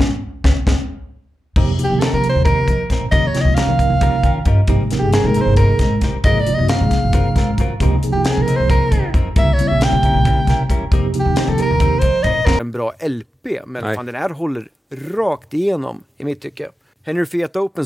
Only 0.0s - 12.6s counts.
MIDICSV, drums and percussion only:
0, 0, Header, 1, 2, 480
1, 0, Start_track
1, 0, Time_signature, 7, 3, 24, 8
1, 0, Tempo, 445765
1, 13558, End_track
2, 0, Start_track
2, 0, Title_t, "Drums"
2, 0, Note_on_c, 9, 36, 79
2, 6, Note_on_c, 9, 38, 81
2, 103, Note_off_c, 9, 36, 0
2, 114, Note_off_c, 9, 38, 0
2, 477, Note_on_c, 9, 36, 77
2, 486, Note_on_c, 9, 38, 78
2, 585, Note_off_c, 9, 36, 0
2, 594, Note_off_c, 9, 38, 0
2, 719, Note_on_c, 9, 36, 91
2, 727, Note_on_c, 9, 38, 90
2, 826, Note_off_c, 9, 36, 0
2, 835, Note_off_c, 9, 38, 0
2, 1678, Note_on_c, 9, 49, 76
2, 1681, Note_on_c, 9, 36, 90
2, 1786, Note_off_c, 9, 49, 0
2, 1788, Note_off_c, 9, 36, 0
2, 1928, Note_on_c, 9, 42, 53
2, 2035, Note_off_c, 9, 42, 0
2, 2167, Note_on_c, 9, 42, 57
2, 2178, Note_on_c, 9, 38, 91
2, 2275, Note_off_c, 9, 42, 0
2, 2286, Note_off_c, 9, 38, 0
2, 2408, Note_on_c, 9, 42, 49
2, 2515, Note_off_c, 9, 42, 0
2, 2643, Note_on_c, 9, 36, 88
2, 2646, Note_on_c, 9, 42, 63
2, 2751, Note_off_c, 9, 36, 0
2, 2754, Note_off_c, 9, 42, 0
2, 2882, Note_on_c, 9, 36, 54
2, 2887, Note_on_c, 9, 42, 51
2, 2990, Note_off_c, 9, 36, 0
2, 2995, Note_off_c, 9, 42, 0
2, 3122, Note_on_c, 9, 36, 57
2, 3124, Note_on_c, 9, 42, 48
2, 3135, Note_on_c, 9, 38, 27
2, 3230, Note_off_c, 9, 36, 0
2, 3232, Note_off_c, 9, 42, 0
2, 3243, Note_off_c, 9, 38, 0
2, 3361, Note_on_c, 9, 36, 94
2, 3362, Note_on_c, 9, 42, 68
2, 3469, Note_off_c, 9, 36, 0
2, 3469, Note_off_c, 9, 42, 0
2, 3603, Note_on_c, 9, 42, 55
2, 3613, Note_on_c, 9, 38, 31
2, 3710, Note_off_c, 9, 42, 0
2, 3721, Note_off_c, 9, 38, 0
2, 3840, Note_on_c, 9, 42, 71
2, 3851, Note_on_c, 9, 38, 84
2, 3948, Note_off_c, 9, 42, 0
2, 3959, Note_off_c, 9, 38, 0
2, 4082, Note_on_c, 9, 36, 58
2, 4087, Note_on_c, 9, 42, 54
2, 4190, Note_off_c, 9, 36, 0
2, 4195, Note_off_c, 9, 42, 0
2, 4319, Note_on_c, 9, 42, 73
2, 4322, Note_on_c, 9, 36, 94
2, 4427, Note_off_c, 9, 42, 0
2, 4429, Note_off_c, 9, 36, 0
2, 4560, Note_on_c, 9, 36, 67
2, 4562, Note_on_c, 9, 42, 51
2, 4668, Note_off_c, 9, 36, 0
2, 4669, Note_off_c, 9, 42, 0
2, 4796, Note_on_c, 9, 42, 54
2, 4799, Note_on_c, 9, 36, 59
2, 4904, Note_off_c, 9, 42, 0
2, 4906, Note_off_c, 9, 36, 0
2, 5034, Note_on_c, 9, 42, 71
2, 5038, Note_on_c, 9, 36, 90
2, 5142, Note_off_c, 9, 42, 0
2, 5145, Note_off_c, 9, 36, 0
2, 5282, Note_on_c, 9, 42, 53
2, 5293, Note_on_c, 9, 38, 27
2, 5390, Note_off_c, 9, 42, 0
2, 5401, Note_off_c, 9, 38, 0
2, 5519, Note_on_c, 9, 42, 63
2, 5530, Note_on_c, 9, 38, 93
2, 5627, Note_off_c, 9, 42, 0
2, 5638, Note_off_c, 9, 38, 0
2, 5754, Note_on_c, 9, 42, 50
2, 5862, Note_off_c, 9, 42, 0
2, 5993, Note_on_c, 9, 42, 67
2, 5998, Note_on_c, 9, 36, 82
2, 6101, Note_off_c, 9, 42, 0
2, 6106, Note_off_c, 9, 36, 0
2, 6235, Note_on_c, 9, 42, 51
2, 6237, Note_on_c, 9, 36, 61
2, 6246, Note_on_c, 9, 38, 29
2, 6343, Note_off_c, 9, 42, 0
2, 6345, Note_off_c, 9, 36, 0
2, 6354, Note_off_c, 9, 38, 0
2, 6476, Note_on_c, 9, 42, 47
2, 6479, Note_on_c, 9, 36, 71
2, 6486, Note_on_c, 9, 38, 28
2, 6583, Note_off_c, 9, 42, 0
2, 6586, Note_off_c, 9, 36, 0
2, 6594, Note_off_c, 9, 38, 0
2, 6717, Note_on_c, 9, 42, 71
2, 6720, Note_on_c, 9, 36, 100
2, 6825, Note_off_c, 9, 42, 0
2, 6828, Note_off_c, 9, 36, 0
2, 6962, Note_on_c, 9, 42, 58
2, 7070, Note_off_c, 9, 42, 0
2, 7198, Note_on_c, 9, 42, 64
2, 7209, Note_on_c, 9, 38, 94
2, 7306, Note_off_c, 9, 42, 0
2, 7317, Note_off_c, 9, 38, 0
2, 7441, Note_on_c, 9, 36, 57
2, 7441, Note_on_c, 9, 42, 54
2, 7451, Note_on_c, 9, 38, 29
2, 7548, Note_off_c, 9, 36, 0
2, 7548, Note_off_c, 9, 42, 0
2, 7559, Note_off_c, 9, 38, 0
2, 7677, Note_on_c, 9, 42, 72
2, 7680, Note_on_c, 9, 36, 88
2, 7785, Note_off_c, 9, 42, 0
2, 7787, Note_off_c, 9, 36, 0
2, 7922, Note_on_c, 9, 36, 64
2, 7924, Note_on_c, 9, 42, 50
2, 7935, Note_on_c, 9, 38, 28
2, 8029, Note_off_c, 9, 36, 0
2, 8031, Note_off_c, 9, 42, 0
2, 8042, Note_off_c, 9, 38, 0
2, 8162, Note_on_c, 9, 36, 59
2, 8162, Note_on_c, 9, 42, 55
2, 8270, Note_off_c, 9, 36, 0
2, 8270, Note_off_c, 9, 42, 0
2, 8403, Note_on_c, 9, 36, 84
2, 8406, Note_on_c, 9, 42, 76
2, 8510, Note_off_c, 9, 36, 0
2, 8513, Note_off_c, 9, 42, 0
2, 8644, Note_on_c, 9, 42, 55
2, 8752, Note_off_c, 9, 42, 0
2, 8880, Note_on_c, 9, 42, 71
2, 8890, Note_on_c, 9, 38, 81
2, 8987, Note_off_c, 9, 42, 0
2, 8998, Note_off_c, 9, 38, 0
2, 9129, Note_on_c, 9, 42, 58
2, 9236, Note_off_c, 9, 42, 0
2, 9364, Note_on_c, 9, 36, 87
2, 9365, Note_on_c, 9, 42, 69
2, 9471, Note_off_c, 9, 36, 0
2, 9473, Note_off_c, 9, 42, 0
2, 9603, Note_on_c, 9, 36, 63
2, 9604, Note_on_c, 9, 42, 60
2, 9711, Note_off_c, 9, 36, 0
2, 9711, Note_off_c, 9, 42, 0
2, 9843, Note_on_c, 9, 36, 69
2, 9846, Note_on_c, 9, 42, 51
2, 9950, Note_off_c, 9, 36, 0
2, 9954, Note_off_c, 9, 42, 0
2, 10079, Note_on_c, 9, 42, 71
2, 10081, Note_on_c, 9, 36, 95
2, 10186, Note_off_c, 9, 42, 0
2, 10188, Note_off_c, 9, 36, 0
2, 10325, Note_on_c, 9, 42, 55
2, 10433, Note_off_c, 9, 42, 0
2, 10563, Note_on_c, 9, 42, 70
2, 10574, Note_on_c, 9, 38, 92
2, 10671, Note_off_c, 9, 42, 0
2, 10682, Note_off_c, 9, 38, 0
2, 10801, Note_on_c, 9, 36, 64
2, 10804, Note_on_c, 9, 42, 51
2, 10909, Note_off_c, 9, 36, 0
2, 10912, Note_off_c, 9, 42, 0
2, 11041, Note_on_c, 9, 36, 92
2, 11041, Note_on_c, 9, 42, 72
2, 11149, Note_off_c, 9, 36, 0
2, 11149, Note_off_c, 9, 42, 0
2, 11278, Note_on_c, 9, 36, 58
2, 11280, Note_on_c, 9, 42, 53
2, 11291, Note_on_c, 9, 38, 28
2, 11386, Note_off_c, 9, 36, 0
2, 11387, Note_off_c, 9, 42, 0
2, 11398, Note_off_c, 9, 38, 0
2, 11517, Note_on_c, 9, 36, 62
2, 11522, Note_on_c, 9, 42, 54
2, 11625, Note_off_c, 9, 36, 0
2, 11629, Note_off_c, 9, 42, 0
2, 11755, Note_on_c, 9, 36, 94
2, 11758, Note_on_c, 9, 42, 63
2, 11863, Note_off_c, 9, 36, 0
2, 11865, Note_off_c, 9, 42, 0
2, 11994, Note_on_c, 9, 42, 54
2, 12101, Note_off_c, 9, 42, 0
2, 12232, Note_on_c, 9, 42, 66
2, 12243, Note_on_c, 9, 38, 94
2, 12340, Note_off_c, 9, 42, 0
2, 12351, Note_off_c, 9, 38, 0
2, 12469, Note_on_c, 9, 42, 52
2, 12577, Note_off_c, 9, 42, 0
2, 12707, Note_on_c, 9, 42, 78
2, 12708, Note_on_c, 9, 36, 92
2, 12815, Note_off_c, 9, 42, 0
2, 12816, Note_off_c, 9, 36, 0
2, 12939, Note_on_c, 9, 42, 61
2, 12945, Note_on_c, 9, 36, 63
2, 13046, Note_off_c, 9, 42, 0
2, 13052, Note_off_c, 9, 36, 0
2, 13180, Note_on_c, 9, 42, 50
2, 13184, Note_on_c, 9, 36, 57
2, 13288, Note_off_c, 9, 42, 0
2, 13292, Note_off_c, 9, 36, 0
2, 13423, Note_on_c, 9, 36, 75
2, 13431, Note_on_c, 9, 38, 76
2, 13531, Note_off_c, 9, 36, 0
2, 13539, Note_off_c, 9, 38, 0
2, 13558, End_track
0, 0, End_of_file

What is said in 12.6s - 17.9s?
en bra LP. Men Nej. fan, den här håller rakt igenom, i mitt tycke. Henry Fiat Open